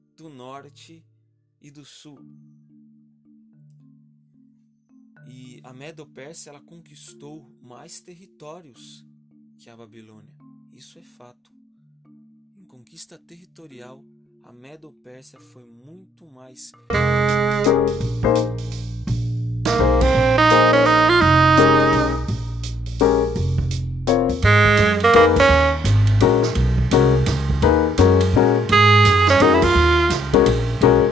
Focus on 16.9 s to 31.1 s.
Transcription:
16.93 upright bass F1, tenor saxophone G#3, open hi-hat
17.28 closed hi-hat
17.51 open hi-hat
17.64 grand piano G#3 C#4 G4 A#4, closed hi-hat
17.87 open hi-hat
18.00 upright bass A#1, open hi-hat
18.23 grand piano A#3 D#4 G#4 C5, kick
18.35 closed hi-hat
18.58 open hi-hat
18.72 open hi-hat
19.07 upright bass A#1, open hi-hat
19.65 tenor saxophone A#3, snare, ride
19.79 upright bass B1, grand piano A#3 D#4 G#4 C5
20.01 tenor saxophone C4, kick, crash
20.15 upright bass A#1
20.38 tenor saxophone D#4
20.50 grand piano A#3 D#4 G#4 C5, closed hi-hat
20.73 tenor saxophone C#4, open hi-hat
20.86 tenor saxophone D#4, open hi-hat
21.09 tenor saxophone F4
21.21 upright bass F1, tenor saxophone D#4, open hi-hat
21.57 grand piano G#3 C#4 G4 A#4, closed hi-hat
21.80 open hi-hat
21.92 upright bass B1, open hi-hat
22.28 upright bass A#1, open hi-hat
22.63 closed hi-hat
22.86 open hi-hat
22.99 grand piano G#3 C#4 G4 A#4, open hi-hat
23.35 upright bass F1, open hi-hat
23.58 kick
23.71 closed hi-hat
24.07 grand piano C4 F4 A#4 C#5, closed hi-hat
24.29 upright bass D#2, open hi-hat
24.42 upright bass G#2, tenor saxophone G#3, ride
24.65 kick
24.77 upright bass F#2, hi-hat pedal, ride
25.00 tenor saxophone A#3, ride
25.13 upright bass F2, grand piano A#3 D#4 G#4 B4, tenor saxophone A#3, ride
25.36 tenor saxophone C#4, kick, crash
25.49 upright bass D#2
25.84 upright bass G#1, hi-hat pedal, ride
26.07 ride
26.20 upright bass A#1, grand piano G#3 C#4 F#4 A#4, ride
26.43 snare
26.55 upright bass B1, ride
26.78 kick
26.91 upright bass C2, grand piano G#3 C#4 F#4 A#4, hi-hat pedal, ride
27.26 upright bass C#2, snare, ride
27.50 kick
27.62 upright bass D#2, grand piano A#3 D#4 G#4 B4, ride
27.97 upright bass F#2, grand piano G#3 C#4 F#4 A#4, hi-hat pedal, ride
28.20 ride
28.33 upright bass A#2, grand piano G#3 C#4 F#4 A#4
28.69 upright bass G#2, tenor saxophone G#4, ride
29.05 upright bass F#2, hi-hat pedal, ride
29.27 tenor saxophone C#4, snare, ride
29.40 upright bass F2, grand piano G#3 C#4 F#4 A#4, tenor saxophone D#4, ride
29.55 tenor saxophone E4
29.62 tenor saxophone F4, kick, crash
29.75 upright bass D#2
30.10 upright bass C#2, snare, hi-hat pedal, ride
30.33 grand piano G#3 C#4 F#4 A#4, kick, ride
30.46 upright bass A#1, ride
30.81 upright bass B1, grand piano G#3 C#4 F#4 A#4, ride
31.04 muted upright bass stroke

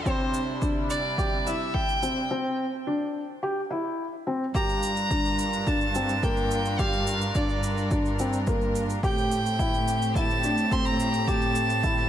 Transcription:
0.06 string section C3 G3 D4 E4, felt piano C4, violin C5, kick, shaker
0.34 shaker
0.62 felt piano D4, kick, shaker
0.90 violin D5, shaker
1.18 felt piano G4, kick, shaker
1.46 felt piano E4, violin E5, shaker
1.74 violin G5, kick
1.89 shaker
2.03 felt piano C4, shaker
2.31 felt piano C4
2.87 felt piano D4
3.43 felt piano G4
3.71 felt piano E4
4.27 felt piano C4
4.54 cello section G2, string section G3 D4 F4 A#4, felt piano G4, violin A#5, kick, shaker
4.69 shaker
4.83 shaker
4.97 shaker
5.11 felt piano D4, kick, shaker
5.25 shaker
5.39 shaker
5.53 shaker
5.67 felt piano D4, violin A5, kick, shaker
5.81 shaker
5.95 felt piano C4, shaker
6.09 shaker
6.23 felt piano A#3, violin G5, kick, shaker
6.37 shaker
6.51 shaker
6.65 shaker
6.79 felt piano G4, violin F5, kick, shaker
6.93 shaker
7.07 shaker
7.21 shaker
7.35 felt piano D4, violin D5, kick, shaker
7.49 shaker
7.63 shaker
7.77 shaker
7.91 felt piano D4, kick, shaker
8.05 shaker
8.19 felt piano C4, shaker
8.33 shaker
8.47 felt piano A#3, kick, shaker
8.61 shaker
8.75 shaker
8.90 shaker
9.03 cello section A2, string section A3 C4 G4, felt piano G4, violin G5, kick, shaker
9.18 shaker
9.31 shaker
9.46 shaker
9.59 felt piano E4, kick, shaker
9.74 shaker
9.88 shaker
10.02 shaker
10.15 felt piano E4, violin A5, kick, shaker
10.30 shaker
10.44 felt piano D4, shaker
10.58 shaker
10.71 felt piano C4, violin C6, kick, shaker
10.86 violin A#5, shaker
11.00 shaker
11.14 shaker
11.28 felt piano G4, violin A5, kick, shaker
11.42 shaker
11.55 shaker
11.70 shaker
11.83 felt piano E4, kick, shaker
11.98 shaker

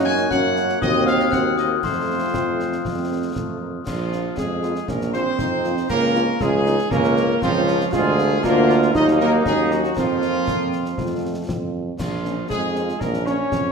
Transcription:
Already playing: tuba F#2, french horn section A#3 C#4 F#4, trombone section A#3 C#4, euphonium D#4
0.05 trumpet section G#5, glockenspiel G#6
0.30 tuba F#2, french horn section A#3 C#4 F#4, euphonium C#4, trumpet section F#5, glockenspiel F#6, concert bass drum, snare
0.56 snare
0.69 snare
0.81 tuba D#2, french horn section A#3 C4 F#4, trombone section C4, euphonium C4, trumpet section D#5, glockenspiel D#6, concert bass drum, snare
1.06 trumpet section F5, glockenspiel F6, snare
1.20 snare
1.32 tuba D#2, french horn section A#3 C4 F#4, trumpet section F#5, glockenspiel F#6, concert bass drum, snare
1.58 trumpet section D#5, glockenspiel D#6, snare
1.83 tuba F2, trombone section A3 C4, euphonium A3, french horn section A3 C4 F4, trumpet section C5, glockenspiel C6, concert bass drum, snare, crash
2.33 tuba F2, trombone section C4, concert bass drum, snare
2.59 trombone section C#4, snare
2.72 snare
2.83 tuba F2, trombone section C4, concert bass drum, snare
3.35 tuba F2, trombone section A3, concert bass drum, snare
3.60 trombone section A#3
3.86 tuba A#1, euphonium F3, trumpet section F4, concert bass drum, snare, crash
4.13 french horn section F3 A#3 F4, snare
4.36 tuba F2, euphonium G#3, trombone section C#4, trumpet section G#4, concert bass drum, snare
4.61 french horn section F3 A#3 F4, trombone section C4, snare
4.76 snare
4.88 tuba A#1, euphonium A#3, trombone section C#4, trumpet section A#4, concert bass drum, snare
5.01 snare
5.13 french horn section F3 A#3 F4, euphonium C4, trumpet section C5, snare
5.39 tuba F2, trombone section D#4, concert bass drum, snare
5.64 french horn section F3 A#3 F4, snare
5.77 snare
5.90 tuba C#2, euphonium A#3, trombone section C#4, trumpet section A#4, concert bass drum, snare, crash
6.15 french horn section F3 A#3 F4, snare
6.40 tuba C#2, euphonium G#3, trombone section F4, trumpet section G#4, concert bass drum, snare
6.66 french horn section F3 A#3 F4, trombone section D#4, snare
6.79 snare
6.91 tuba C#2, euphonium A#3, trombone section C#4, trumpet section A#4, concert bass drum, snare
7.04 snare
7.17 french horn section F3 A#3 F4, trombone section A#3, snare
7.42 tuba C#2, euphonium F3, trombone section C4, trumpet section F4, concert bass drum, snare
7.67 french horn section F3 A#3 F4, trombone section C#4, snare
7.80 snare
7.92 tuba D2, french horn section F3 A#3 F4, euphonium G#3, trombone section F4, trumpet section G#4, concert bass drum, snare, crash
8.19 snare
8.42 tuba D2, french horn section F3 A#3 F4, euphonium A#3, trombone section D4, trumpet section A#4, concert bass drum, snare
8.68 trombone section F4, snare
8.82 snare
8.94 tuba D#2, french horn section F#3 A#3 D#4, trombone section D#4, euphonium D#4, trumpet section D#5, concert bass drum, snare
9.08 snare
9.20 euphonium A#3, trumpet section A#4, snare
9.46 tuba D#2, euphonium G#3, french horn section C#4, trumpet section G#4, concert bass drum, snare
9.71 euphonium F#3, trumpet section F#4, snare
9.84 snare
9.96 tuba F2, euphonium F3, french horn section F3 A#3 C4, trombone section C4, trumpet section F4, concert bass drum, snare, crash
10.22 snare
10.47 tuba F2, concert bass drum, snare
10.73 snare
10.85 snare
10.98 tuba F2, french horn section F3 A3 C4, concert bass drum, snare
11.49 tuba F2, concert bass drum, snare
11.99 tuba A#1, euphonium F3, trumpet section F4, concert bass drum, snare, crash
12.24 french horn section F3 A#3 C#4, snare
12.49 tuba F2, euphonium G#3, trombone section D#4, trumpet section G#4, concert bass drum, snare
12.75 french horn section F3 A#3 C#4, trombone section F4, snare
12.89 snare
13.00 tuba A#1, euphonium A#3, trombone section C#4, trumpet section A#4, concert bass drum, snare
13.14 snare
13.26 french horn section F3 A#3 C#4, euphonium C#4, trumpet section C#5, snare
13.52 tuba F2, concert bass drum, snare

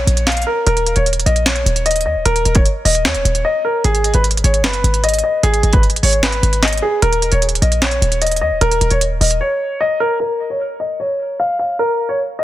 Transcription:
Already playing: grand piano C#5
0.07 808-style bass A#1, closed hi-hat
0.17 closed hi-hat
0.27 grand piano F5, snare, clap, closed hi-hat
0.32 closed hi-hat
0.37 closed hi-hat
0.42 closed hi-hat
0.47 grand piano A#4
0.67 808-style bass D#1, grand piano A#4, closed hi-hat
0.77 closed hi-hat
0.86 closed hi-hat
0.96 808-style bass D#1, grand piano C#5, closed hi-hat
1.06 closed hi-hat
1.13 closed hi-hat
1.20 closed hi-hat
1.26 808-style bass A#1, grand piano D#5, closed hi-hat
1.36 closed hi-hat
1.46 grand piano C#5, snare, clap, closed hi-hat
1.56 closed hi-hat
1.66 808-style bass D#1, closed hi-hat
1.76 closed hi-hat
1.86 grand piano D#5, closed hi-hat
1.91 closed hi-hat
1.96 closed hi-hat
2.01 closed hi-hat
2.06 808-style bass D#2, grand piano D#5
2.16 808-style bass D#1
2.25 808-style bass D#1, grand piano A#4, closed hi-hat
2.36 closed hi-hat
2.45 808-style bass D#1, closed hi-hat
2.55 grand piano C#5, kick, closed hi-hat
2.66 closed hi-hat
2.85 808-style bass D#1, grand piano D#5, open hi-hat
2.95 closed hi-hat
3.05 808-style bass D#2, grand piano C#5, snare, clap, closed hi-hat
3.14 808-style bass D#1, closed hi-hat
3.25 808-style bass D#1, closed hi-hat
3.35 closed hi-hat
3.45 grand piano D#5
3.65 grand piano A#4
3.84 808-style bass G#1, grand piano G#4, closed hi-hat
3.95 closed hi-hat
4.04 closed hi-hat
4.14 808-style bass G#1, grand piano B4, closed hi-hat
4.24 closed hi-hat
4.31 closed hi-hat
4.37 closed hi-hat
4.44 808-style bass G#1, grand piano C#5, closed hi-hat
4.54 closed hi-hat
4.64 808-style bass F#1, grand piano B4, snare, clap, closed hi-hat
4.73 closed hi-hat
4.84 808-style bass G#1, closed hi-hat
4.94 closed hi-hat
5.04 grand piano D#5, closed hi-hat
5.09 closed hi-hat
5.14 closed hi-hat
5.19 closed hi-hat
5.24 grand piano D#5
5.43 808-style bass G#1, grand piano G#4, closed hi-hat
5.54 closed hi-hat
5.63 808-style bass G#1, closed hi-hat
5.73 grand piano B4, kick, closed hi-hat
5.83 closed hi-hat
5.90 closed hi-hat
5.96 closed hi-hat
6.03 808-style bass G#1, grand piano C#5, open hi-hat
6.13 closed hi-hat
6.23 grand piano B4, snare, clap, closed hi-hat
6.32 closed hi-hat
6.43 808-style bass G#1, closed hi-hat
6.53 closed hi-hat
6.62 grand piano D#5, snare, clap, closed hi-hat
6.68 closed hi-hat
6.73 closed hi-hat
6.78 closed hi-hat
6.82 grand piano G#4
7.02 808-style bass D#1, grand piano A#4, closed hi-hat
7.13 closed hi-hat
7.22 closed hi-hat
7.32 808-style bass D#1, grand piano C#5, closed hi-hat
7.42 closed hi-hat
7.49 closed hi-hat
7.55 closed hi-hat
7.62 808-style bass A#1, grand piano D#5, closed hi-hat
7.72 closed hi-hat
7.82 grand piano C#5, snare, clap, closed hi-hat
7.91 closed hi-hat
8.02 808-style bass D#1, closed hi-hat
8.12 closed hi-hat
8.22 grand piano D#5, closed hi-hat
8.27 closed hi-hat
8.31 closed hi-hat
8.36 closed hi-hat
8.41 808-style bass D#2, grand piano D#5
8.51 808-style bass D#1
8.61 808-style bass D#1, grand piano A#4, closed hi-hat
8.71 closed hi-hat
8.81 808-style bass D#1, closed hi-hat
8.90 808-style bass D#1, grand piano C#5, closed hi-hat
9.01 closed hi-hat
9.21 808-style bass D#1, grand piano D#5, open hi-hat
9.31 closed hi-hat
9.41 grand piano C#5
9.81 grand piano D#5
10.00 grand piano A#4
10.20 grand piano A#4
10.50 grand piano C#5
10.80 grand piano D#5
11.00 grand piano C#5
11.40 grand piano F5
11.59 grand piano F5
11.79 grand piano A#4
12.09 grand piano C#5
12.39 grand piano D#5

